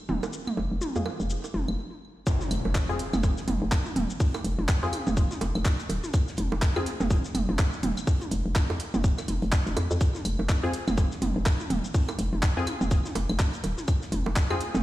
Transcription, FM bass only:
0.09 D#1
0.57 F1
0.72 F1
0.96 F2
1.20 F1
1.54 F1
1.68 F1
2.51 F1
2.65 F1
2.89 F2
3.13 F1
3.48 F1
3.62 F1
3.96 D#1
4.44 F1
4.59 F1
4.83 F2
5.07 F1
5.41 F1
5.55 F1
5.90 D#1
6.38 F1
6.52 F1
6.76 F2
7.00 F1
7.35 F1
7.49 F1
7.83 D#1
8.31 F1
8.46 F1
8.70 F2
8.94 F1
9.28 F1
9.42 F1
9.67 F1
9.77 F2
9.91 F2
10.25 F1
10.39 F1
10.63 F2
10.88 F1
11.22 F1
11.36 F1
11.70 D#1
12.19 F1
12.33 F1
12.57 F2
12.81 F1
13.15 F1
13.30 F1
13.64 D#1
14.12 F1
14.26 F1
14.50 F2
14.75 F1

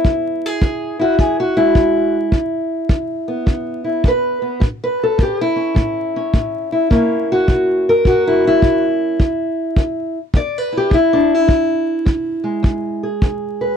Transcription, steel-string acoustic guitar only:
Already playing: G#3 B3 E4
0.06 E2
0.46 G#4
0.62 E2
0.99 E4 F#4
1.19 E2 G#4
1.40 F#4
1.57 G#3 E4
1.76 E2
2.32 E2
2.91 E2
3.28 B3
3.46 E2
3.84 E4
4.05 E2 B4
4.42 B3
4.60 A2
4.84 B4
5.03 A4
5.18 A2
5.23 G4
5.41 E4
5.56 C#4
5.75 A2
6.16 C#4
6.34 A2
6.72 E4
6.90 A#2 A#3 C#4 E4
7.32 F#4
7.48 A#2
7.89 A#4
8.05 A#2 F#4
8.27 E4
8.45 C#4 E4
8.62 A#2
9.20 E2
9.78 E2
10.34 E2 D5
10.58 B4
10.72 E4
10.77 G4
10.90 E2 E4
11.13 D4
11.34 E4
11.48 E2
12.05 E2
12.44 G#3
12.63 E2
13.03 G#4
13.24 E2
13.61 B4

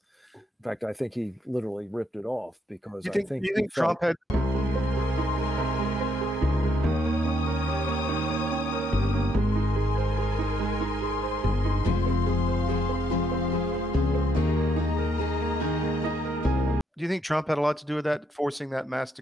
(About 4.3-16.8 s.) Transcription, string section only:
4.33 A#4 G#5 C6
6.84 C#5 G5 D#6
9.34 A#4 G#5 C6
11.86 G#4 F5
14.37 D#5 A#5

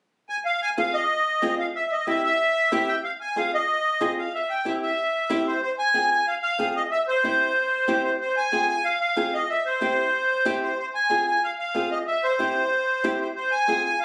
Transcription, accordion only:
0.29 G#5
0.45 F5
0.62 G#5
0.79 F5
0.94 D#5
1.59 F5
1.76 E5
1.87 E5
1.91 D#5
2.07 E5
2.24 E5
2.88 G5
3.04 F5
3.21 G#5
3.37 F5
3.54 D#5
4.18 F5
4.34 E5
4.50 G5
4.66 E5
4.83 E5
5.47 C5
5.62 C5
5.79 G#5
6.11 G#5
6.27 F5
6.43 F5
6.75 D#5
6.91 E5
7.08 C5
8.04 C5
8.20 C5
8.37 G#5
8.69 G#5
8.85 F5
9.00 F5
9.34 D#5
9.50 E5
9.66 C5
10.63 C5
10.79 C5
10.95 G#5
11.27 G#5
11.44 F5
11.59 F5
11.91 D#5
12.07 E5
12.24 C5
13.20 C5
13.36 C5
13.51 G#5
13.85 G#5
14.00 F5

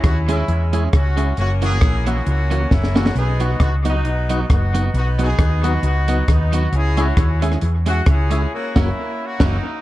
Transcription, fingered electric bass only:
0.04 D#2
0.48 E2
0.93 C#2
1.38 F#1
1.82 A#1
2.27 C#2
2.71 F#1
3.15 B1
3.60 C#2
4.04 B1
4.50 F#1
4.94 B1
5.39 D#2
5.83 C#2
6.28 D#2
6.72 C#2
7.17 D#2
7.62 E2
8.07 C#2
8.76 F#1
9.40 F#1

